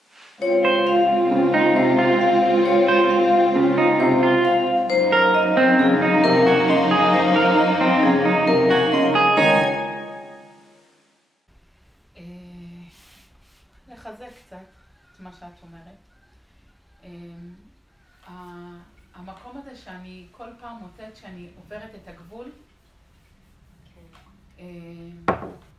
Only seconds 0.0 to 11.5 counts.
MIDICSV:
0, 0, Header, 1, 8, 480
1, 0, Start_track
1, 0, Key_signature, -5, "major"
1, 0, Tempo, 447761
1, 449, Time_signature, 5, 2, 24, 8
1, 12299, End_track
2, 0, Start_track
2, 0, Title_t, "Violin"
2, 0, Program_c, 0, 40
2, 6932, Note_on_c, 0, 80, 71
2, 7111, Note_off_c, 0, 80, 0
2, 7173, Note_on_c, 0, 84, 64
2, 7351, Note_off_c, 0, 84, 0
2, 9329, Note_on_c, 0, 80, 63
2, 9509, Note_off_c, 0, 80, 0
2, 9569, Note_on_c, 0, 84, 59
2, 9749, Note_off_c, 0, 84, 0
2, 10049, Note_on_c, 0, 80, 90
2, 10273, Note_off_c, 0, 80, 0
2, 12299, End_track
3, 0, Start_track
3, 0, Title_t, "Vibraphone"
3, 0, Program_c, 1, 11
3, 447, Note_on_c, 1, 73, 61
3, 761, Note_off_c, 1, 73, 0
3, 930, Note_on_c, 1, 77, 59
3, 1242, Note_off_c, 1, 77, 0
3, 1890, Note_on_c, 1, 72, 62
3, 2202, Note_off_c, 1, 72, 0
3, 2369, Note_on_c, 1, 77, 59
3, 2681, Note_off_c, 1, 77, 0
3, 2846, Note_on_c, 1, 73, 75
3, 3160, Note_off_c, 1, 73, 0
3, 3329, Note_on_c, 1, 77, 64
3, 3641, Note_off_c, 1, 77, 0
3, 4287, Note_on_c, 1, 72, 79
3, 4601, Note_off_c, 1, 72, 0
3, 4768, Note_on_c, 1, 77, 68
3, 5081, Note_off_c, 1, 77, 0
3, 5249, Note_on_c, 1, 72, 88
3, 5562, Note_off_c, 1, 72, 0
3, 5730, Note_on_c, 1, 75, 72
3, 6042, Note_off_c, 1, 75, 0
3, 6210, Note_on_c, 1, 68, 61
3, 6522, Note_off_c, 1, 68, 0
3, 6686, Note_on_c, 1, 70, 86
3, 7000, Note_off_c, 1, 70, 0
3, 7165, Note_on_c, 1, 75, 65
3, 7480, Note_off_c, 1, 75, 0
3, 7648, Note_on_c, 1, 72, 69
3, 7961, Note_off_c, 1, 72, 0
3, 8127, Note_on_c, 1, 75, 58
3, 8441, Note_off_c, 1, 75, 0
3, 8607, Note_on_c, 1, 68, 56
3, 8921, Note_off_c, 1, 68, 0
3, 9085, Note_on_c, 1, 70, 73
3, 9400, Note_off_c, 1, 70, 0
3, 9561, Note_on_c, 1, 75, 54
3, 9878, Note_off_c, 1, 75, 0
3, 10047, Note_on_c, 1, 73, 80
3, 10271, Note_off_c, 1, 73, 0
3, 12299, End_track
4, 0, Start_track
4, 0, Title_t, "Clean electric guitar"
4, 0, Program_c, 2, 27
4, 693, Note_on_c, 2, 72, 51
4, 1003, Note_off_c, 2, 72, 0
4, 1649, Note_on_c, 2, 63, 57
4, 1962, Note_off_c, 2, 63, 0
4, 2129, Note_on_c, 2, 65, 61
4, 2441, Note_off_c, 2, 65, 0
4, 3092, Note_on_c, 2, 72, 70
4, 3402, Note_off_c, 2, 72, 0
4, 4049, Note_on_c, 2, 63, 64
4, 4362, Note_off_c, 2, 63, 0
4, 4533, Note_on_c, 2, 65, 67
4, 4843, Note_off_c, 2, 65, 0
4, 5493, Note_on_c, 2, 70, 70
4, 5803, Note_off_c, 2, 70, 0
4, 5971, Note_on_c, 2, 60, 90
4, 6282, Note_off_c, 2, 60, 0
4, 6454, Note_on_c, 2, 63, 65
4, 6763, Note_off_c, 2, 63, 0
4, 6932, Note_on_c, 2, 66, 62
4, 7242, Note_off_c, 2, 66, 0
4, 7409, Note_on_c, 2, 68, 77
4, 7721, Note_off_c, 2, 68, 0
4, 7887, Note_on_c, 2, 70, 62
4, 8201, Note_off_c, 2, 70, 0
4, 8369, Note_on_c, 2, 60, 83
4, 8681, Note_off_c, 2, 60, 0
4, 8848, Note_on_c, 2, 63, 58
4, 9161, Note_off_c, 2, 63, 0
4, 9332, Note_on_c, 2, 66, 61
4, 9642, Note_off_c, 2, 66, 0
4, 9811, Note_on_c, 2, 68, 80
4, 10049, Note_on_c, 2, 63, 84
4, 10122, Note_off_c, 2, 68, 0
4, 10273, Note_off_c, 2, 63, 0
4, 12299, End_track
5, 0, Start_track
5, 0, Title_t, "Alto flute"
5, 0, Program_c, 3, 73
5, 447, Note_on_c, 3, 65, 52
5, 4965, Note_off_c, 3, 65, 0
5, 5247, Note_on_c, 3, 63, 74
5, 9765, Note_off_c, 3, 63, 0
5, 12299, End_track
6, 0, Start_track
6, 0, Title_t, "Violin section"
6, 0, Program_c, 4, 48
6, 452, Note_on_c, 4, 60, 64
6, 458, Note_on_c, 4, 65, 63
6, 4968, Note_off_c, 4, 60, 0
6, 4971, Note_off_c, 4, 65, 0
6, 5245, Note_on_c, 4, 63, 80
6, 5247, Note_on_c, 4, 58, 81
6, 9764, Note_off_c, 4, 63, 0
6, 9766, Note_off_c, 4, 58, 0
6, 12299, End_track
7, 0, Start_track
7, 0, Title_t, "Grand piano"
7, 0, Program_c, 5, 0
7, 1404, Note_on_c, 5, 49, 59
7, 1719, Note_off_c, 5, 49, 0
7, 1885, Note_on_c, 5, 48, 68
7, 2200, Note_off_c, 5, 48, 0
7, 3808, Note_on_c, 5, 49, 78
7, 4121, Note_off_c, 5, 49, 0
7, 4286, Note_on_c, 5, 48, 81
7, 4600, Note_off_c, 5, 48, 0
7, 6207, Note_on_c, 5, 49, 76
7, 6521, Note_off_c, 5, 49, 0
7, 6695, Note_on_c, 5, 48, 81
7, 7004, Note_off_c, 5, 48, 0
7, 7173, Note_on_c, 5, 49, 64
7, 7483, Note_off_c, 5, 49, 0
7, 8608, Note_on_c, 5, 49, 65
7, 8921, Note_off_c, 5, 49, 0
7, 9087, Note_on_c, 5, 48, 64
7, 9401, Note_off_c, 5, 48, 0
7, 9571, Note_on_c, 5, 49, 54
7, 9882, Note_off_c, 5, 49, 0
7, 10047, Note_on_c, 5, 51, 76
7, 10271, Note_off_c, 5, 51, 0
7, 12299, End_track
8, 0, Start_track
8, 0, Title_t, "Cello"
8, 0, Program_c, 6, 42
8, 451, Note_on_c, 6, 37, 54
8, 5111, Note_off_c, 6, 37, 0
8, 5246, Note_on_c, 6, 42, 78
8, 9909, Note_off_c, 6, 42, 0
8, 10049, Note_on_c, 6, 37, 70
8, 10273, Note_off_c, 6, 37, 0
8, 12299, End_track
0, 0, End_of_file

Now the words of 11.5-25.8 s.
אה, לחזק קצת את מה שאת אומרת. המקום הזה שאני כל פעם מוצאת שאני עוברת את הגבול, אה,